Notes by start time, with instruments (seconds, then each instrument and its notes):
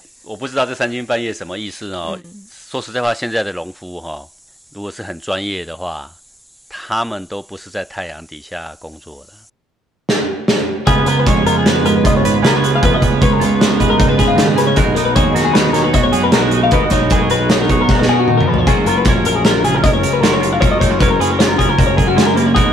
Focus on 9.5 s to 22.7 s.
10.09 snare
10.48 snare
10.87 picked electric bass C#2, clean electric guitar C#3 B3 F4 G#4 B4, kick, closed hi-hat
11.06 picked electric bass C#2, clean electric guitar B3 A#4, closed hi-hat
11.19 clean electric guitar B4
11.26 picked electric bass F2, clean electric guitar G#3 C#5, kick, snare, closed hi-hat
11.46 clean electric guitar F4 A#4, closed hi-hat
11.58 clean electric guitar G#4
11.66 clean electric guitar B3 B4, snare, closed hi-hat
11.84 clean electric guitar G#2 A#4 B4, closed hi-hat
11.97 clean electric guitar B4
12.05 picked electric bass C#2, clean electric guitar F4 D#5, kick, closed hi-hat
12.17 clean electric guitar C#5
12.23 picked electric bass G#1, clean electric guitar B4, closed hi-hat
12.36 clean electric guitar B4
12.42 picked electric bass C#2, clean electric guitar C#3 B3 F4 B4, snare, closed hi-hat
12.47 clean electric guitar A#4
12.56 clean electric guitar C#5
12.63 clean electric guitar B3, closed hi-hat
12.76 clean electric guitar F5
12.82 picked electric bass F2, clean electric guitar C#3 B3 F4 B4, kick, closed hi-hat
12.94 clean electric guitar D#5
13.02 picked electric bass C#2, clean electric guitar B3 C#5, kick, closed hi-hat
13.21 picked electric bass C#2, clean electric guitar G#3 B4 C#5, kick, closed hi-hat
13.33 clean electric guitar A#4
13.40 picked electric bass C#2, clean electric guitar F4 B4, closed hi-hat
13.61 clean electric guitar B3 C#5, snare, closed hi-hat
13.72 clean electric guitar A#4
13.80 picked electric bass C#2, clean electric guitar G#2 G#4 B4, kick, closed hi-hat
13.90 clean electric guitar A#4
13.98 picked electric bass C#2, clean electric guitar D#4, kick, closed hi-hat
14.09 clean electric guitar F4 B4
14.18 picked electric bass C#3, clean electric guitar G#4 B4, kick, snare, closed hi-hat
14.28 clean electric guitar F4
14.36 clean electric guitar D#3, snare, closed hi-hat
14.47 clean electric guitar G#4
14.56 clean electric guitar C#3 B4, snare, closed hi-hat
14.67 clean electric guitar C#5
14.76 picked electric bass B1, clean electric guitar B2 D#4 F#4 G#4 A#4, kick, closed hi-hat
14.95 picked electric bass B1, clean electric guitar D#4 A#4, closed hi-hat
15.05 clean electric guitar B4
15.16 picked electric bass D#2, clean electric guitar F#3 G#4 C#5, kick, closed hi-hat
15.34 clean electric guitar F#4 A#4, snare, closed hi-hat
15.45 clean electric guitar G#4
15.54 clean electric guitar D#4 B4, snare, closed hi-hat
15.73 clean electric guitar B2 A#4 C#5, snare, closed hi-hat
15.84 clean electric guitar B4
15.93 picked electric bass B1, clean electric guitar F#4 D#5, kick, snare, closed hi-hat
16.03 clean electric guitar C#5
16.12 picked electric bass F#2, clean electric guitar G#4, closed hi-hat
16.23 clean electric guitar A#4 B4
16.32 picked electric bass B1, clean electric guitar B2 D#4 F#4 A#4, snare, closed hi-hat
16.36 clean electric guitar A#4
16.42 clean electric guitar C#5
16.51 clean electric guitar D#4, closed hi-hat
16.63 clean electric guitar F5
16.71 picked electric bass D#2, clean electric guitar B2 D#4 F#4 A#4 B4, kick, closed hi-hat
16.83 clean electric guitar D#5
16.90 picked electric bass B1, clean electric guitar D#4 C#5, kick, snare, closed hi-hat
17.10 picked electric bass B1, clean electric guitar F#3 G#4 B4, kick, closed hi-hat
17.21 clean electric guitar A#4
17.30 picked electric bass B1, clean electric guitar F#4 B4, closed hi-hat
17.50 clean electric guitar D#4 C#5, snare, closed hi-hat
17.61 clean electric guitar A#4
17.69 picked electric bass B1, clean electric guitar B2 G#4 C#5, kick, closed hi-hat
17.81 clean electric guitar A#4
17.89 picked electric bass B1, clean electric guitar F#4, kick, snare
17.99 clean electric guitar B4, snare
18.07 picked electric bass B2, clean electric guitar G#4 A#4
18.19 clean electric guitar F#4
18.28 clean electric guitar D#3, mid tom
18.37 clean electric guitar A#4, mid tom
18.48 clean electric guitar F3 B4
18.54 floor tom
18.58 clean electric guitar C#5
18.67 picked electric bass F#1, clean electric guitar F#3 F4 G#4 A#4, kick, closed hi-hat
18.86 picked electric bass F#1, clean electric guitar F4 A#4, closed hi-hat
18.98 clean electric guitar B4
19.05 picked electric bass A#1, clean electric guitar C#4 C#5, kick, snare, closed hi-hat
19.09 clean electric guitar A#4
19.25 clean electric guitar A#4, closed hi-hat
19.36 clean electric guitar G#4
19.45 clean electric guitar F4 A#4, snare, closed hi-hat
19.64 clean electric guitar C#3 G#4, closed hi-hat
19.75 clean electric guitar A#4
19.84 picked electric bass F#1, clean electric guitar A#4 D#5, kick, closed hi-hat
19.93 clean electric guitar C#5
20.03 picked electric bass C#2, clean electric guitar A#4, closed hi-hat
20.13 clean electric guitar B4
20.21 picked electric bass F#1, clean electric guitar F#3 F4 A#4, snare, closed hi-hat
20.33 clean electric guitar C#5
20.41 clean electric guitar F4, closed hi-hat
20.53 clean electric guitar F5
20.60 picked electric bass A#1, clean electric guitar F#3 F4 A#4 C#5, kick, closed hi-hat
20.71 clean electric guitar D#5
20.80 picked electric bass F#1, clean electric guitar D#4 C#5, kick, snare, closed hi-hat
20.91 clean electric guitar F4
21.00 picked electric bass F#1, clean electric guitar C#4 A#4 B4, kick, closed hi-hat
21.11 clean electric guitar A#4
21.19 picked electric bass F#1, clean electric guitar G#4 B4, closed hi-hat
21.31 clean electric guitar A#4
21.39 clean electric guitar F4 C#5, snare, closed hi-hat
21.49 clean electric guitar A#4
21.58 picked electric bass F#1, clean electric guitar C#3 G#4 A#4, kick, closed hi-hat
21.69 clean electric guitar A#4
21.79 picked electric bass F#1, clean electric guitar A#4, kick, closed hi-hat
21.87 clean electric guitar C#5
21.97 picked electric bass F#2, clean electric guitar G#4 A#4, kick, closed hi-hat
22.07 clean electric guitar F#4 A#4
22.16 clean electric guitar G#3, snare, closed hi-hat
22.26 clean electric guitar A#4
22.36 clean electric guitar A#3 B4, closed hi-hat
22.46 clean electric guitar C#5
22.55 picked electric bass B1, clean electric guitar B2 D#4 F#4 G#4 A#4, kick, closed hi-hat